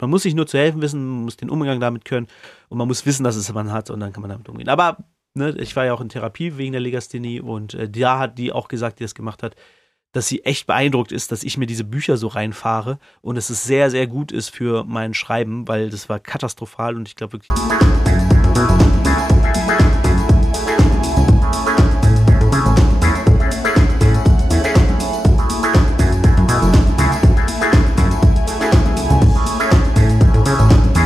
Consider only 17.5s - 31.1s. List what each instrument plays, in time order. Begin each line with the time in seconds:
Already playing: clav A3 E4 F#4 G#4, violin section A3 E4 G#5
17.56 open hi-hat, high conga, shaker
17.70 clav A3 E4 F#4 G#4, closed hi-hat, tambourine, shaker
17.81 kick, snare, closed hi-hat, shaker
17.95 closed hi-hat, tambourine, shaker
18.06 analog synth bass F#2, clav A3 E4 F#4 G#4, kick, open hi-hat, shaker
18.19 closed hi-hat, tambourine, shaker
18.30 clav A3 E4 F#4 G#4, kick, closed hi-hat, tambourine, high conga, low conga, shaker
18.44 analog synth bass F#2, closed hi-hat, tambourine, shaker
18.55 analog synth bass B2, clav A3 E4 F#4 G#4, open hi-hat, shaker
18.69 analog synth bass F#1, closed hi-hat, tambourine, shaker
18.79 kick, snare, closed hi-hat, tambourine, shaker
18.93 closed hi-hat, tambourine, high conga, low conga, shaker
19.05 analog synth bass C#2, clav A3 E4 F#4 G#4, open hi-hat, shaker
19.18 closed hi-hat, tambourine, shaker
19.30 analog synth bass F#2, kick, closed hi-hat, tambourine, shaker
19.43 clav A3 E4 F#4 G#4, closed hi-hat, tambourine, shaker
19.54 open hi-hat, high conga, low conga, shaker
19.68 clav A3 E4 F#4 G#4, closed hi-hat, tambourine, shaker
19.79 kick, snare, closed hi-hat, shaker
19.93 closed hi-hat, tambourine, shaker
20.04 analog synth bass F#2, clav A3 E4 F#4 G#4, kick, open hi-hat, shaker
20.18 closed hi-hat, tambourine, shaker
20.29 kick, closed hi-hat, tambourine, high conga, low conga, shaker
20.43 closed hi-hat, tambourine, shaker
20.53 clav A3 E4 F#4 G#4, open hi-hat, shaker
20.67 clav A3 E4 F#4 G#4, tambourine, shaker
20.79 kick, snare, closed hi-hat, shaker
20.91 clav A3 E4 F#4 G#4, closed hi-hat, tambourine, high conga, low conga, shaker
21.04 analog synth bass C#2, open hi-hat, shaker
21.16 analog synth bass C#2, closed hi-hat, tambourine, shaker
21.28 analog synth bass A2, violin section C#4, kick, closed hi-hat, shaker
21.41 clav A3 C#4 E4 G#4, closed hi-hat, tambourine, shaker
21.53 open hi-hat, high conga, shaker
21.66 clav A3 C#4 E4 G#4, closed hi-hat, tambourine, shaker
21.78 kick, snare, closed hi-hat, shaker
21.91 closed hi-hat, tambourine, shaker
22.02 analog synth bass A2, clav A3 C#4 E4 G#4, kick, open hi-hat, shaker
22.16 closed hi-hat, tambourine, shaker
22.27 clav A3 C#4 E4 G#4, kick, closed hi-hat, tambourine, high conga, low conga, shaker
22.41 analog synth bass A2, closed hi-hat, tambourine, shaker
22.52 analog synth bass C#3, clav A3 C#4 E4 G#4, open hi-hat, shaker
22.66 analog synth bass A1, closed hi-hat, tambourine, shaker
22.77 kick, snare, closed hi-hat, tambourine, shaker
22.90 closed hi-hat, tambourine, high conga, low conga, shaker
23.02 analog synth bass E2, clav A3 C#4 E4 G#4, open hi-hat, shaker
23.15 closed hi-hat, tambourine, shaker
23.27 analog synth bass A2, violin section F#5, kick, closed hi-hat, tambourine, shaker
23.40 clav A3 C#4 E4 G#4, closed hi-hat, tambourine, shaker
23.51 open hi-hat, high conga, shaker
23.64 clav A3 C#4 E4 G#4, closed hi-hat, tambourine, shaker
23.76 kick, snare, closed hi-hat, tambourine, shaker
23.89 closed hi-hat, tambourine, shaker
24.01 analog synth bass A2, clav A3 C#4 E4 G#4, kick, open hi-hat, shaker
24.14 closed hi-hat, tambourine, shaker
24.25 kick, closed hi-hat, tambourine, high conga, low conga, shaker
24.39 analog synth bass E2, closed hi-hat, tambourine, shaker
24.50 analog synth bass E2, clav A3 C#4 E4 G#4, open hi-hat, shaker
24.64 clav A3 C#4 E4 G#4, closed hi-hat, tambourine, shaker
24.75 kick, snare, closed hi-hat, shaker
24.89 clav A3 C#4 E4 G#4, closed hi-hat, tambourine, high conga, low conga, shaker
25.00 open hi-hat, shaker
25.13 closed hi-hat, tambourine, shaker
25.25 analog synth bass F#2, violin section A3 E4 G#5, kick, closed hi-hat, shaker
25.38 clav A3 E4 F#4 G#4, closed hi-hat, tambourine, shaker
25.50 open hi-hat, high conga, shaker
25.63 clav A3 E4 F#4 G#4, closed hi-hat, tambourine, shaker
25.74 kick, snare, closed hi-hat, tambourine, shaker
25.87 closed hi-hat, tambourine, shaker
25.99 analog synth bass F#2, clav A3 E4 F#4 G#4, kick, open hi-hat, shaker
26.12 closed hi-hat, tambourine, shaker
26.23 clav A3 E4 F#4 G#4, kick, closed hi-hat, tambourine, high conga, low conga, shaker
26.37 analog synth bass F#2, closed hi-hat, tambourine, shaker
26.48 analog synth bass B2, clav A3 E4 F#4 G#4, open hi-hat, shaker
26.62 analog synth bass F#1, closed hi-hat, tambourine, shaker
26.74 kick, snare, closed hi-hat, tambourine, shaker
26.87 closed hi-hat, tambourine, high conga, low conga, shaker
26.98 analog synth bass C#2, clav A3 E4 F#4 G#4, open hi-hat, shaker
27.12 closed hi-hat, tambourine, shaker
27.23 analog synth bass F#2, kick, closed hi-hat, shaker
27.36 clav A3 E4 F#4 G#4, closed hi-hat, tambourine, shaker
27.48 open hi-hat, high conga, shaker
27.61 clav A3 E4 F#4 G#4, closed hi-hat, tambourine, shaker
27.73 kick, snare, closed hi-hat, shaker
27.87 closed hi-hat, tambourine, shaker
27.97 analog synth bass F#2, clav A3 E4 F#4 G#4, kick, open hi-hat, shaker
28.11 closed hi-hat, tambourine, shaker
28.22 kick, closed hi-hat, tambourine, high conga, low conga, shaker
28.36 closed hi-hat, tambourine, shaker
28.47 clav A3 E4 F#4 G#4, open hi-hat, shaker
28.61 clav A3 E4 F#4 G#4, snare, closed hi-hat, tambourine, shaker
28.72 kick, snare, closed hi-hat, shaker
28.85 clav A3 E4 F#4 G#4, closed hi-hat, tambourine, high conga, low conga, shaker
28.97 analog synth bass C#2, open hi-hat, shaker
29.10 analog synth bass C#2, closed hi-hat, tambourine, shaker
29.22 analog synth bass A2, violin section C#4, kick, closed hi-hat, crash, tambourine, shaker
29.35 clav A3 C#4 E4 G#4, closed hi-hat, tambourine, shaker
29.46 open hi-hat, high conga, shaker
29.59 clav A3 C#4 E4 G#4, closed hi-hat, tambourine, shaker
29.71 kick, snare, closed hi-hat, shaker
29.84 closed hi-hat, tambourine, shaker
29.96 analog synth bass A2, clav A3 C#4 E4 G#4, kick, open hi-hat, shaker
30.10 closed hi-hat, tambourine, shaker
30.20 clav A3 C#4 E4 G#4, kick, closed hi-hat, tambourine, high conga, low conga, shaker
30.34 analog synth bass A2, closed hi-hat, tambourine, shaker
30.45 analog synth bass C#3, clav A3 C#4 E4 G#4, open hi-hat, shaker
30.59 analog synth bass A1, closed hi-hat, tambourine, shaker
30.70 kick, snare, closed hi-hat, tambourine, shaker
30.84 closed hi-hat, tambourine, high conga, low conga, shaker
30.95 analog synth bass E2, clav A3 C#4 E4 G#4, open hi-hat, shaker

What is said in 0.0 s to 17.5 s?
Man muss sich nur zu helfen wissen, man muss den Umgang damit können und man muss wissen, dass es man hat und dann kann man damit umgehen. Aber ne, ich war ja auch in Therapie wegen der Legasthenie und äh, da hat die auch gesagt, die das gemacht hat, dass sie echt beeindruckt ist, dass ich mir diese Bücher so reinfahre und dass es sehr, sehr gut ist für mein Schreiben, weil das war katastrophal und ich glaube wirklich,